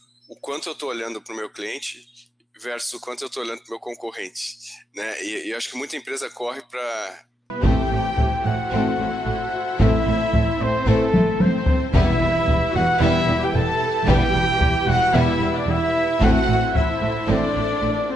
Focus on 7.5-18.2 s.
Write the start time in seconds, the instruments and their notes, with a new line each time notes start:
Already playing: viola section B3, trumpet section B4, violin section B4
7.62 double bass section A1, cello section A2, trombone section E3 A3, violin section A3 C4 G5, french horn section C4 E4, string section E4 A4 C5 E5, viola section G4, trumpet section G5, taiko
7.91 double bass section A1, cello section A2, violin section A3
8.17 double bass section A1, cello section A2, violin section A3, taiko low
8.43 double bass section A1, cello section A2, violin section A3 F#5, viola section F#4, trumpet section F#5
8.71 double bass section A1, cello section A2, trombone section E3 A3, violin section A3 C4, french horn section C4 E4
8.99 double bass section A1, cello section A2, violin section A3
9.25 double bass section A1, cello section A2, violin section A3
9.78 double bass section A1, cello section A2, trombone section E3 A3, violin section A3 C4 E5, french horn section C4 E4, viola section E4, trumpet section E5, taiko
10.06 double bass section A1, cello section A2, violin section A3
10.33 double bass section A1, cello section A2, violin section A3, taiko low
10.59 double bass section A1, cello section A2, violin section A3 C5, viola section C4, trumpet section C5
10.86 double bass section A1, cello section A2, trombone section E3 A3, viola section A3, violin section A3 C4 A4, french horn section C4 E4, trumpet section A4
11.13 double bass section A1, cello section A2, violin section A3, taiko high
11.40 double bass section A1, cello section A2, violin section A3 C5, viola section C4, trumpet section C5, taiko high
11.66 taiko low
11.93 double bass section E1, timpani E2, cello section E2, trombone section E3 G3, violin section G3 B3 E5, french horn section B3 E4, viola section E4, string section E4 G4 B4 E5, trumpet section E5, taiko
12.20 double bass section E1, cello section E2, violin section G3
12.48 double bass section E1, cello section E2, violin section G3, taiko low
12.73 double bass section E1, cello section E2, violin section G3 F#5, viola section F#4, trumpet section F#5
12.99 double bass section E1, cello section E2, trombone section E3 G3, violin section G3 B3 E5, french horn section B3 E4, viola section E4, trumpet section E5
13.28 double bass section E1, cello section E2, violin section G3
13.40 viola section G4, violin section G5, trumpet section G5
13.52 double bass section E1, cello section E2, violin section G3 A5, viola section A4, trumpet section A5
14.06 double bass section E1, cello section E2, trombone section E3 G3, violin section G3 B3 G5, french horn section B3 E4, viola section G4, trumpet section G5, taiko
14.33 double bass section E1, cello section E2, violin section G3
14.59 double bass section E1, cello section E2, violin section G3, taiko low
14.86 double bass section E1, cello section E2, violin section G3 F#5, viola section F#4, trumpet section F#5
15.13 double bass section E1, cello section E2, trombone section E3 G3, violin section G3 B3 E5, french horn section B3 E4, viola section E4, trumpet section E5
15.41 double bass section E1, cello section E2, violin section G3
15.54 viola section D4, violin section D5, trumpet section D5
15.67 double bass section E1, cello section E2, violin section G3 E5, viola section E4, trumpet section E5
16.20 double bass section A1, cello section A2, trombone section E3 A3, violin section A3 C4 F#5, french horn section C4 E4, viola section F#4, string section A4 C5, trumpet section F#5, taiko
16.48 double bass section A1, cello section A2, violin section A3
16.74 double bass section A1, cello section A2, violin section A3 E5, viola section E4, trumpet section E5, taiko low
17.00 double bass section A1, cello section A2, violin section A3
17.27 double bass section A1, cello section A2, trombone section E3 A3, violin section A3 C4 D5, french horn section C4 E4, viola section D4, trumpet section D5
17.55 double bass section A1, cello section A2, violin section A3
17.81 double bass section A1, cello section A2, violin section A3
18.09 viola section C4, violin section C5, trumpet section C5